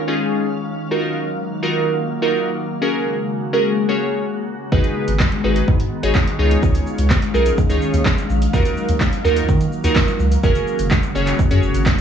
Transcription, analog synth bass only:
4.72 G#1
5.08 G#1
5.44 G#1
5.68 G#2
6.03 G#1
6.39 C#2
6.63 C#2
6.98 C#2
7.34 B1
7.70 C#2
7.94 D#2
8.29 A#1
8.53 D#2
8.89 D#2
9.25 D#2
9.49 D#3
9.84 D#2
10.20 C#2
10.44 F#1
10.79 F#1
11.15 F#1
11.51 F#2
11.63 F#1
11.75 G#1

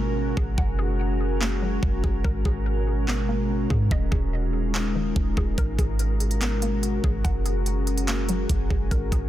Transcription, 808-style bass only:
Already playing: G#1
0.37 G#1
0.58 F#1
1.83 F#1
2.04 F#1
2.25 G#1
2.45 G#1
3.70 G#2
3.91 D#1
4.12 D#1
5.16 D#1
5.37 D#1
5.58 G#1
5.79 G#1
7.04 G#1
7.25 F#1
8.50 F#1
8.70 F#1
8.91 G#1
9.12 G#1

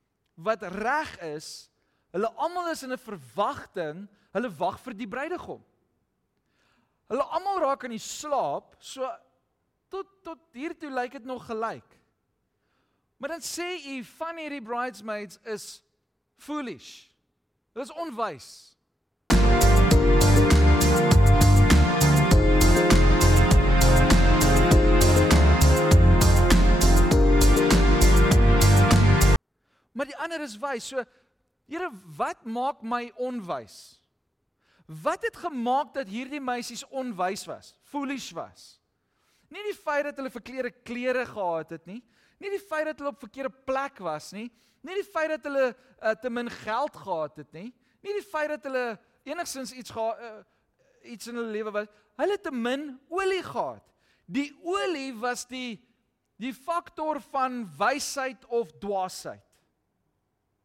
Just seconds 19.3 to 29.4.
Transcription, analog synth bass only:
19.31 G1
19.62 G1
19.91 G1
20.21 G1
20.51 D2
20.82 D2
21.11 G2
21.41 G2
21.71 D2
22.01 D2
22.31 F1
22.61 F1
22.91 F1
23.21 F1
23.51 F1
23.81 F1
24.11 F1
24.41 F1
24.71 F1
25.01 F1
25.31 D2
25.61 D2
25.91 F2
26.21 F2
26.51 F1
26.81 F1
27.11 G1
27.41 G1
27.71 G1
28.01 G1
28.31 G1
28.61 G1
28.91 G1
29.21 G1

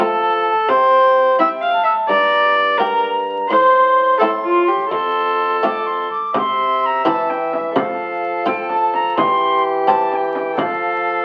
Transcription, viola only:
0.00 A4
0.69 C5
1.39 E5
1.61 F5
1.84 E5
2.09 D5
2.78 A#4
3.49 C5
4.19 A4
4.44 F4
4.68 G4
4.90 A4
6.34 E5
7.75 A4
9.17 G4
10.57 A4

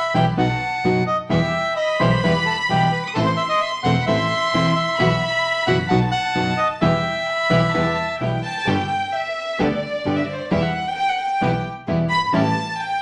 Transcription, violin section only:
Already playing: B5
0.38 A5
1.30 G5
1.77 B5
3.08 D#6
3.15 C6
4.00 B5
4.07 C6
4.98 B5
5.89 A5
6.82 G5
7.28 B5
7.75 A5
8.20 G5
8.44 A5
8.68 G5
9.16 E5
9.61 D5
10.15 E5
10.24 D5
10.33 C5
10.42 D5
10.52 E5
10.63 F#5
10.87 G5
10.97 G5
11.09 F#5
11.20 G5
12.10 B5
12.26 B5
12.33 A5
12.80 G5

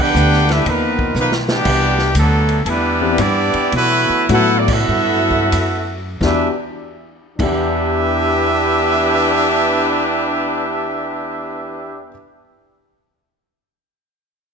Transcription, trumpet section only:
0.00 D4 B4 F#5 G5
0.52 D4 G4 B4 E5
0.69 D#4 A#4 B4
1.20 A#3 D#4 B4
1.50 B3 D4 G4
2.18 F#3 B3 D4 A4
2.65 G3 E4 A4 B4
2.69 D4
3.20 B3 E4 G4 D5
3.76 A3 E4 F#4 B4
4.33 E4 A4 B4 F#5
4.59 D5
4.73 B3 F#4 A4 E5
6.23 D4 G4 B4 E5
7.41 D4 G4 B4 E5

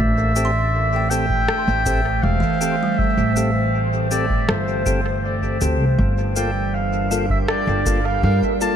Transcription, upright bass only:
0.00 A1
1.67 A1
2.23 E1
3.18 A1
4.49 G1
5.61 D2
5.80 C2
5.98 G1
7.67 G1
8.23 G2

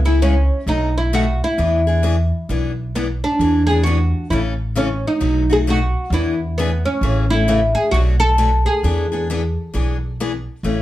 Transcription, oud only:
0.06 E4
0.22 C#4
0.69 D#4
0.98 E4
1.14 F#4
1.44 E4
2.95 B3
3.24 D4
3.67 G#4
3.83 F#4
4.30 E4
4.77 C#4
5.07 D#4
5.53 G#4
5.70 F#4
6.14 E4
6.58 B3
6.85 C#4
7.30 E4
7.75 G#4
7.91 F#4
8.20 A4
8.66 G#4

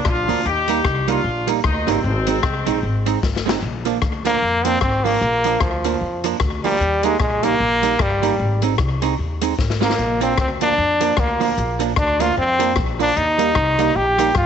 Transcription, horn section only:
0.07 D4 F4
0.47 D#4 G4
1.09 D4 F4
1.66 A#3 D#4
1.89 G#3 C4

